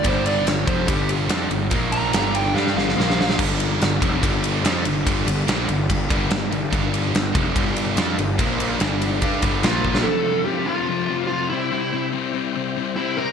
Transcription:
<<
  \new Staff \with { instrumentName = "Lead electric guitar" } { \time 4/4 \key g \dorian \tempo 4 = 144 c''8 d''8 cis''8 c''8 g'8 r4. | r8 bes''4 g''8 f''8 f''4. | r1 | r1 |
r1 | r2. f'4 | a'4 g'8 f'4. f'8 e'8~ | e'4 r2 e'8 bes'8 | }
  \new Staff \with { instrumentName = "Tonewheel organ" } { \time 4/4 \key g \dorian << { a'1 | c''4 a'2 c''4 | a'1~ | a'2 bes'2~ |
bes'1 | c''4 a'2 c''4 | a''2.~ a''8 g''8~ | g''1 | } \\ { d'1 | f'4 d'2 f'4 | d'1~ | d'1~ |
d'1 | f'4 d'2 f'4 | c''1~ | c''1 | } >> }
  \new Staff \with { instrumentName = "Tonewheel organ" } { \time 4/4 \key g \dorian g1 | bes4 g2 bes4 | g1~ | g1~ |
g1 | bes4 g2 bes4 | f'2.~ f'8 e'8~ | e'1 | }
  \new Staff \with { instrumentName = "Distorted electric guitar" } { \clef bass \time 4/4 \key g \dorian <g, d g>4 <g, d>8 <f, c f>8 <g, d g>4 <f c' f'>8 <g, d>8 | <bes, f bes>4 <g, d g>4 <g d' g'>8 <g, d g>8 <bes, f bes>4 | <g, d g>4 <g, d>8 <f, c f>8 <g, d g>4 <f c' f'>8 <g, d>8 | <g, d g>8 <g, d>8 <bes, f bes>8 <g, d>8 <g, d>8 <g, d g>8 <g, d>8 <g, d>8 |
<g, d g>4 <g, d>8 <f, c f>8 <g, d g>4 <f c' f'>8 <g, d>8 | <bes, f bes>4 <g, d g>4 <g d' g'>8 <g, d g>8 <bes, f bes>4 | <f, c f>8 <f, c f>8 <f, c f>8 <f, c f>8 <f, c f>8 <f, c f>8 <f, c f>8 <c g c'>8 | <c g c'>8 <c g c'>8 <c g c'>8 <c g c'>8 <c g c'>8 <c g c'>8 <c g c'>8 <c g c'>8 | }
  \new Staff \with { instrumentName = "Distorted electric guitar" } { \clef bass \time 4/4 \key g \dorian <g, d g>4 <g, d>8 <f, c f>8 <g, d g>4 <f c' f'>8 <g, d>8 | <bes, f bes>4 <g, d g>4 <g d' g'>8 <g, d g>8 <bes, f bes>4 | <g, d g>4 <g, d>8 <f, c f>8 <g, d g>4 <f c' f'>8 <g, d>8 | <g, d g>8 <g, d>8 <bes, f bes>8 <g, d>8 <g, d>8 <g, d g>8 <g, d>8 <g, d>8 |
<g, d g>4 <g, d>8 <f, c f>8 <g, d g>4 <f c' f'>8 <g, d>8 | <bes, f bes>4 <g, d g>4 <g d' g'>8 <g, d g>8 <bes, f bes>4 | r1 | r1 | }
  \new Staff \with { instrumentName = "Picked electric bass" } { \clef bass \time 4/4 \key g \dorian g,,4 g,,8 f,,8 g,,4 f,8 g,,8 | bes,,4 g,,4 g,8 g,,8 bes,,4 | g,,4 g,,8 f,,8 g,,4 f,8 g,,8 | g,,8 g,,8 bes,,8 g,,8 g,,8 g,,8 g,,8 g,,8 |
g,,4 g,,8 f,,8 g,,4 f,8 g,,8 | bes,,4 g,,4 g,8 g,,8 bes,,4 | r1 | r1 | }
  \new DrumStaff \with { instrumentName = "Drums" } \drummode { \time 4/4 <bd cymr>8 cymr8 <cymr sn>8 <bd cymr>8 <bd cymr>8 cymr8 <cymr sn>8 cymr8 | <bd cymr>8 cymr8 <cymr sn>8 cymr8 sn16 sn16 sn16 sn16 sn16 sn16 sn16 sn16 | <cymc bd>8 cymr8 <cymr sn>8 <bd cymr>8 <bd cymr>8 cymr8 <cymr sn>8 cymr8 | <bd cymr>8 cymr8 <cymr sn>8 cymr8 <bd cymr>8 <bd cymr>8 <cymr sn>8 cymr8 |
<bd cymr>8 cymr8 <cymr sn>8 <bd cymr>8 <bd cymr>8 cymr8 <cymr sn>8 cymr8 | <bd cymr>8 cymr8 <cymr sn>8 cymr8 <bd cymr>8 <bd cymr>8 <cymr sn>8 bd16 sn16 | r4 r4 r4 r4 | r4 r4 r4 r4 | }
>>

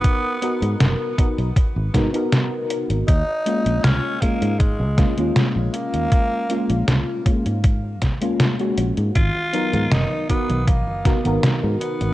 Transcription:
<<
  \new Staff \with { instrumentName = "FM electric piano" } { \time 4/4 \key gis \dorian \tempo 4 = 79 <b dis' fis' ais'>8 <b dis' fis' ais'>4 <b dis' fis' ais'>8 r8 <b dis' fis' ais'>16 <b dis' fis' ais'>4~ <b dis' fis' ais'>16 | r8 <gis ais cis' eis'>4 <gis ais cis' eis'>8 r8 <gis ais cis' eis'>16 <gis ais cis' eis'>4~ <gis ais cis' eis'>16~ | <gis ais cis' eis'>8 <gis ais cis' eis'>4 <gis ais cis' eis'>8 r8. <gis ais cis' eis'>8 <gis ais cis' fis'>8. | r8 <fis b dis' ais'>4 <b dis' fis' ais'>8 r8 <b dis' fis' ais'>16 <b dis' fis' ais'>4~ <b dis' fis' ais'>16 | }
  \new Staff \with { instrumentName = "Tenor saxophone" } { \time 4/4 \key gis \dorian b4. r2 r8 | dis'4 cis'8 ais8 gis4 r8 ais8~ | ais4. r2 r8 | eis'4 dis'8 b8 ais4 r8 b8 | }
  \new Staff \with { instrumentName = "Fingered electric bass" } { \clef bass \time 4/4 \key gis \dorian r8. gis,16 fis,,16 r8 b,,16 r16 gis,,16 gis,16 r4 gis,,16 | dis,16 r8 ais,,16 cis,16 r8 gis,8 cis,16 r16 dis,16 r16 ais,,16 r16 dis,16 | r8. ais,,16 cis,16 r8 gis,8. dis,4 ais,,16 gis,16 | gis,,16 r8 gis,16 fis,,16 r8 b,,8 fis,,16 r16 gis,,16 r16 gis,16 r16 gis,,16 | }
  \new DrumStaff \with { instrumentName = "Drums" } \drummode { \time 4/4 <hh bd>8 hh16 hh16 <hh sn>8 <hh bd>16 hh16 <hh bd>8 <hh bd sn>16 hh16 <hh sn>8 hh16 hh16 | <hh bd>8 hh16 hh16 <hh sn>8 <hh bd>16 hh16 <hh bd>8 <hh bd sn>16 hh16 <hh sn>8 hh16 hh16 | <hh bd>8 hh16 hh16 <hh sn>8 <hh bd>16 hh16 <hh bd>8 <hh bd sn>16 hh16 <hh sn>16 hh16 hh16 hh16 | <cgho hh bd>16 cgho16 hh16 <cgho hh>16 <cgho hh sn>16 cgho16 <hh bd>16 <cgho hh>16 <cgho hh bd>16 cgho16 <hh bd sn>16 <cgho hh>16 <cgho hh sn>16 cgho16 hh16 <cgho hh>16 | }
>>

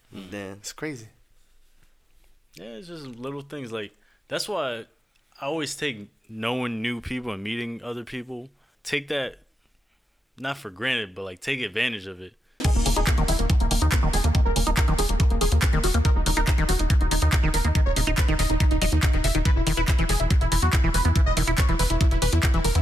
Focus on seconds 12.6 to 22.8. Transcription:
<<
  \new Staff \with { instrumentName = "Analog synth lead" } { \time 4/4 \key ees \phrygian \tempo 4 = 141 aes'16 bes16 bes16 aes'16 bes16 bes16 fes'16 bes16 r16 bes16 bes16 ees'16 bes16 bes16 aes'16 bes16 | bes16 bes'16 bes16 bes16 bes'16 bes16 aes'16 bes16 bes16 bes16 aes'16 bes16 bes16 bes16 ges'16 bes16 | bes'16 ees'16 ees'16 bes'16 ees'16 ees'16 ges'16 ees'16 r16 ees'16 ees'16 ees'16 ees'16 ees'16 bes'16 ees'16 | ees'16 des''16 ees'16 ees'16 ces''16 ees'16 ees''16 ees'16 ees'16 ees'16 ees''16 ees'16 ees'16 ees'16 fes''16 ees'16 |
b'16 e'16 e'16 b'16 e'16 e'16 aes'16 e'16 r16 e'16 e'16 ges'16 e'16 e'16 b'16 e'16 | e'16 ees''16 e'16 e'16 des''16 e'16 b'16 e'16 e'16 e'16 b'16 e'16 e'16 e'16 bes'16 e'16 | }
  \new Staff \with { instrumentName = "Acid bass" } { \clef bass \time 4/4 \key ees \phrygian ees16 r16 des16 ees'16 ees16 ees16 ees16 r16 fes16 r16 ees16 r8 ees16 ees16 bes16 | ees16 r16 des16 ees'16 ees16 ees16 ees16 r16 fes16 r16 ees16 r8 ees16 ees16 bes16 | ees16 r16 des16 ees'16 ees16 ees16 ees16 r16 fes16 r16 ees16 r8 ees16 ees16 bes16 | ees16 r16 des16 ees'16 ees16 ees16 ees16 r16 fes16 r16 ges16 r8 ees16 des16 ees16 |
e16 r16 ees16 e'16 e16 e16 e16 r16 ges16 r16 e16 r8 e16 e16 b16 | e16 r16 ees16 e'16 e16 e16 e16 r16 ges16 r16 e16 r8 e16 e16 b16 | }
  \new Staff \with { instrumentName = "Analog synth bass" } { \clef bass \time 4/4 \key ees \phrygian r16 ees,,16 ees,,16 ees,,16 r16 ees,,16 ees,,16 ees,,16 r16 ees,,16 ees,,16 ees,16 r16 ees,,16 ees,,16 ees,16 | r16 ees,,16 ees,,16 ees,,16 r16 ees,,16 ees,,16 ees,,16 r16 ees,,16 ees,,16 ees,16 r16 ees,,16 ees,,16 ees,16 | r16 ees,,16 ees,,16 ees,,16 r16 ees,,16 ees,,16 ees,,16 r16 ees,,16 ees,,16 ees,16 r16 ees,,16 ees,,16 ees,16 | r16 ees,,16 ees,,16 ees,,16 r16 ees,,16 ees,,16 ees,,16 r16 ees,,16 ees,,16 ees,16 r16 ees,,16 fes,,16 ees,,16 |
r16 e,,16 e,,16 e,,16 r16 e,,16 e,,16 e,,16 r16 e,,16 e,,16 e,16 r16 e,,16 e,,16 e,16 | r16 e,,16 e,,16 e,,16 r16 e,,16 e,,16 e,,16 r16 e,,16 e,,16 e,16 r16 e,,16 e,,16 e,16 | }
  \new DrumStaff \with { instrumentName = "Drums" } \drummode { \time 4/4 <cymc hh bd>8 hho16 hh16 <hc hh bd>16 hh16 hho16 hh16 <hh bd>16 hh16 hho16 hh16 <hc hh bd>8 hho16 hh16 | <hh bd>8 hho16 hh16 <hc hh bd>16 hh16 hho16 hh16 <hh bd>16 hh16 hho16 hh16 <hc hh bd>16 hh16 hho16 hh16 | <hh bd>8 hho16 hh16 <hc hh bd>16 hh16 hho16 hh16 <hh bd>16 hh16 hho16 hh16 <hc hh bd>8 hho16 hh16 | <hh bd>8 hho16 hh16 <hc hh bd>16 hh16 hho16 hh16 <hh bd>16 hh16 hho16 hh16 <hc hh bd>16 hh16 hho16 hh16 |
<hh bd>8 hho16 hh16 <hc hh bd>16 hh16 hho16 hh16 <hh bd>16 hh16 hho16 hh16 <hc hh bd>8 hho16 hh16 | <hh bd>8 hho16 hh16 <hc hh bd>16 hh16 hho16 hh16 <hh bd>16 hh16 hho16 hh16 <hc hh bd>16 hh16 hho16 hh16 | }
>>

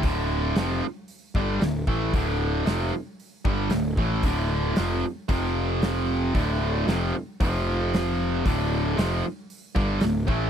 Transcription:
<<
  \new Staff \with { instrumentName = "Distorted electric guitar" } { \clef bass \time 4/4 \key d \minor \tempo 4 = 114 <d, a, d>4 <f, c f>8 r4 <g, d g>8 <d, a,>8 <a, e a>8 | <d, a, d>4 <f, c f>8 r4 <g, d g>8 <d, a,>8 <a, e a>8 | <d, a, d>4 <f, c f>8 r8 <f, c f>2 | <d, a, d>4 <f, c f>8 r8 <f, c f>2 |
<d, a, d>4 <f, c f>8 r4 <g, d g>8 <d, a,>8 <a, e a>8 | }
  \new Staff \with { instrumentName = "Picked electric bass" } { \clef bass \time 4/4 \key d \minor d,,4 f,,8 r4 g,,8 d,,8 a,,8 | d,,4 f,,8 r4 g,,8 d,,8 a,,8 | d,,4 f,,8 r8 f,,2 | d,,4 f,,8 r8 f,,2 |
d,,4 f,,8 r4 g,,8 d,,8 a,,8 | }
  \new DrumStaff \with { instrumentName = "Drums" } \drummode { \time 4/4 <hho bd>4 <hho sn>4 hho8 bd8 <hho sn>8 bd8 | <hho bd>4 <hho sn>4 hho8 bd8 <hho sn>8 bd8 | <hho bd>4 <hho sn>4 <hho bd>4 <hho sn>4 | <hho bd>4 <hho sn>4 <hho bd>4 <hho sn>4 |
<hho bd>4 <hho sn>4 hho8 bd8 <hho sn>8 bd8 | }
>>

